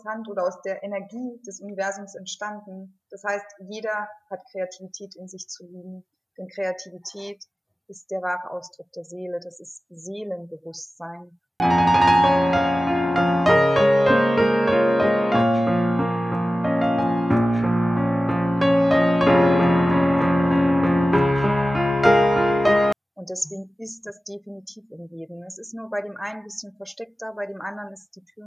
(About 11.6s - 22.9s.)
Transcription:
grand piano
Already playing: A#2 F3 C#4 G#4 C#5 F5 F#5 G#5
11.62 F2 G#5
11.70 A#5
11.78 G#5
11.87 A#5
11.94 F3 G#5
12.02 A#5
12.07 G#5
12.24 C#4 C#5
12.53 F3 F5
12.87 F4
13.16 F3 F5
13.46 C#3 A#4 D#5
13.76 G#3 C#5
14.06 A#3 C5
14.37 G#3 A#4
14.67 C#5
14.72 F4
15.00 G#3 D#5
15.32 A#2 C#5 F5
15.67 F3
15.99 A#3
16.32 F3
16.64 C#4 D#5
16.81 F5
16.98 F3 G#5
17.30 A#1 A#2
17.64 F3
17.96 C#4
18.29 F3
18.61 C#4 C#5
18.91 F3 D#5
19.21 C#5
19.27 F1 F2 F4 G#4
19.59 F3
19.91 C#4
20.21 F3
20.51 C#4
20.83 F3
21.13 C#2 C#3
21.44 G#3
21.75 F4
22.03 G#3 G#4 A#4 F5
22.36 F4
22.65 G#3 D#5

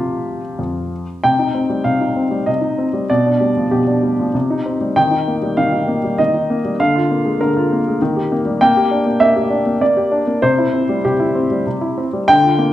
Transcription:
grand piano
Already playing: C3 F3 C4 F4 G4
0.59 F2
1.24 C3 G5
1.39 D#4
1.54 C4
1.69 G3
1.84 C3 F5
2.00 D#4
2.16 C4
2.31 G3
2.46 C3 D#5
2.61 D#4
2.78 C4
2.93 G3
3.10 B2 D5
3.26 D4
3.41 G3
3.57 F3
3.71 B2 G4
3.87 D4
4.03 G3
4.20 F3
4.34 C3
4.50 D#4
4.66 C4
4.81 G3
4.96 D#3 G5
5.11 D#4
5.28 A#3
5.42 G3
5.57 D#3 F5
5.72 D#4
5.88 A#3
6.04 G3
6.18 D#3 D#5
6.34 D#4
6.50 A#3
6.65 G3
6.80 D3 F5
6.96 F4
7.11 A#3
7.25 G#3
7.41 D3 A#4
7.57 F4
7.72 A#3
7.87 G#3
8.02 D#3
8.16 G4
8.32 A#3
8.45 G3
8.61 A#3 G5
8.77 G4
8.91 D4
9.06 A#3
9.20 A#3 E5
9.36 G4
9.50 D4
9.66 A#3
9.81 A#3 D5
9.97 G4
10.12 D4
10.27 A#3
10.42 C3 C5
10.58 E4
10.73 C4
10.89 G3
11.05 C3 G4
11.20 E4
11.35 C4
11.51 G3
11.67 C3
11.81 E4
11.98 C4
12.13 G3
12.28 D3 G5
12.43 F4
12.58 A#3

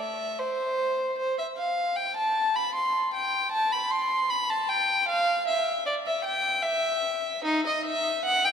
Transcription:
violin
0.00 E5
0.39 C5
1.18 C5
1.39 E5
1.57 F5
1.96 G5
2.17 A5
2.56 B5
2.75 C6
3.14 G5
3.52 A5
3.72 B5
3.91 C6
4.30 B5
4.50 A5
4.69 G5
5.09 F5
5.48 E5
5.86 D5
6.07 E5
6.25 G5
6.63 E5
7.45 D#4
7.67 D#5
7.85 E5
8.25 F#5
8.45 G5

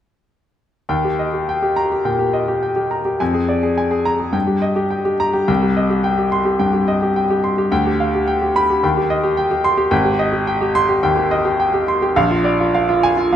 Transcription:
grand piano
0.89 D#2 G5
1.04 G4
1.19 D#5
1.34 G4
1.49 G5
1.62 G4
1.76 A#5
1.92 G4
2.05 A#2 G5
2.19 G4
2.34 D#5
2.48 G4
2.62 G5
2.76 G4
2.91 A#5
3.05 G4
3.20 F2 G#5
3.34 G#4
3.49 D5
3.63 G#4
3.78 G#5
3.91 G#4
4.05 A#5
4.20 G#4
4.33 G2 G5
4.47 G4
4.62 D#5
4.76 G4
4.90 G5
5.05 G4
5.20 A#5
5.33 G4
5.48 C2 G5
5.63 G4
5.77 D#5
5.90 G4
6.04 G5
6.18 G4
6.32 C6
6.45 G4
6.59 G2 G5
6.73 G4
6.88 D#5
7.02 G4
7.16 G5
7.30 G4
7.44 C6
7.58 G4
7.72 D2 G5
7.86 G4
8.00 F5
8.15 G4
8.27 G5
8.42 G4
8.56 B5
8.70 G4
8.83 D#2 G5
8.97 G4
9.10 D#5
9.24 G4
9.37 G5
9.51 G4
9.64 C6
9.77 G4
9.91 G#1 G5
10.05 G4
10.19 D#5
10.32 G4
10.47 G5
10.61 G4
10.75 C6
10.89 G4
11.03 D#2 G5
11.17 G4
11.31 D#5
11.45 G4
11.60 G5
11.74 G4
11.88 C6
12.02 G4
12.16 A#1 F5
12.31 F4
12.44 D5
12.60 F4
12.75 F5
12.89 F4
13.03 G#5
13.17 F4
13.32 F2 F5

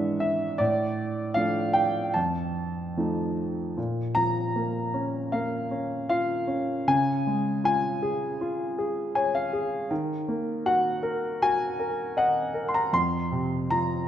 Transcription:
grand piano
Already playing: G#2 E3 G#3 D4 E5 F#5
0.20 E5
0.58 A2 D5
1.34 F3 A3 D4 F5
1.73 G5
2.14 F2 A5
2.97 F3 A3 D#4
3.77 A#2
4.15 F3 A#5
4.56 A#3
4.94 C#4
5.32 A#3 F5
5.71 C#4
6.09 F4 F5
6.47 C#4
6.88 C#3 G#5
7.27 G#3
7.64 F4 G#5
8.02 G#4
8.41 F4
8.78 G#4
9.15 C#5 G#5
9.35 F5
9.53 G#4
9.91 D#3
10.28 A#3
10.66 F#4 F#5
11.03 A#4
11.42 F#4 G#5
11.79 A#4
12.17 D#5 F#5
12.54 A#4
12.68 C6
12.74 A#5
12.93 F2 C6
13.32 C3
13.70 F3 A#5

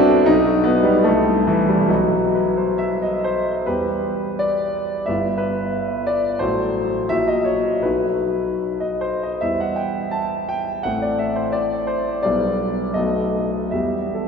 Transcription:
grand piano
Already playing: C2 B3 C4 D4 E4 F#4 A4 E5
0.09 A4
0.26 B1 D#4
0.46 F#4
0.64 B3 D#5
0.83 G3 B4
1.04 C2 A3
1.28 E4
1.47 E3 E5
1.69 G3 A4
1.79 B1
1.86 F#3 F#4 B4 D#5
2.35 B4
2.57 C5
2.78 E5
3.02 D#5
3.24 C5
3.67 E2 G3 G4 B4
4.39 D5
5.06 G1 G3 E4 B4 E5
5.38 B4
6.07 D5
6.39 A1 F#3 F#4 A4 C5
7.09 A#1 F#3 E4 F#4 E5
7.28 D#5
7.44 C#5
7.83 B1 F#3 D#4 F#4 B4
8.80 D#5
9.01 C5
9.23 D#5
9.41 E2 G3 B3 E4 E5
9.60 F#5
9.76 G5
10.11 A5
10.49 G5
10.83 A1 A3 C4 E4 F#5
11.02 D5
11.19 E5
11.36 C5
11.52 D5
11.87 C5
12.22 B1 G3 B3 E4 D5
12.94 B1 A3 B3 F#4 D#5
13.71 E2 G3 B3 G4 E5
14.15 A4

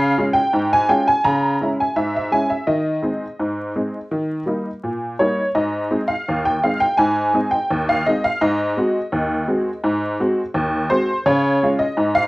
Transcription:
honky-tonk piano
Already playing: C#3 F5
0.18 G#3 C#4 F4
0.33 G5
0.53 G#2
0.73 G#5
0.88 G#3 C#4 F4 G5
1.07 G#5
1.24 C#3 A#5
1.61 G#3 C#4 E4
1.80 G#5
1.96 G#2 E5
2.16 E5
2.31 G#3 C#4 E4 G#5
2.50 E5
2.67 D#3 D#5
3.02 G#3 C4 D#4
3.39 G#2
3.75 G#3 C4 D#4
4.11 D#3
4.46 G3 A#3 D#4
4.84 A#2
5.19 G3 A#3 D#4 C#5
5.55 G#2 D#5
5.91 G#3 C4 D#4
6.08 F5
6.29 D#2
6.46 G5
6.64 G#3 C4 D#4 F5
6.80 G5
6.98 G#2 G#5
7.34 G#3 C4 D#4
7.51 G5
7.71 D#2
7.89 F5
8.07 G#3 C4 D#4 D#5
8.24 F5
8.41 G#2 D#5
8.77 G#3 C4 F#4
9.12 D#2
9.48 G#3 C4 F#4
9.84 G#2
10.20 G#3 C4 F#4
10.54 D#2
10.90 G#3 C4 F#4 C5
11.26 C#3 C#5
11.63 G#3 C#4 F4
11.79 D#5
11.97 G#2
12.15 F5

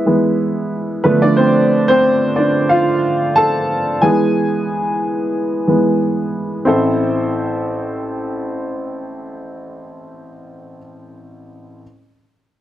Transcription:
upright piano
Already playing: E3 G#3 B3 E4 E5
0.06 E3 G#3 B3
1.04 D3 F3 A3 B3 B4
1.22 D4 D5
1.37 C4 C5
1.88 C4 C5
2.36 D4 D5
2.69 F4 F5
3.36 A4 A5
4.02 E3 G#3 B3 G#4 G#5
5.67 E3 G#3 B3
6.65 A1 C4 E4 A4 C5

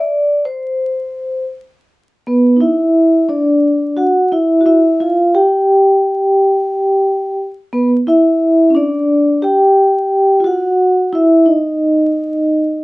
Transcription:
vibraphone
0.00 D5
0.45 C5
2.27 B3 B4
2.56 D#4
2.61 E4 E5
3.29 D4 D5
3.97 F#4 F#5
4.32 E4 E5
4.61 F#4
4.66 E4 E5
5.00 F4 F5
5.35 G4 G5
7.73 B3 B4
8.07 E4 E5
8.70 C#4
8.75 D4 D5
9.42 G4 G5
10.40 F4
10.44 F#4 F#5
11.13 E4 E5
11.46 D#4 D#5

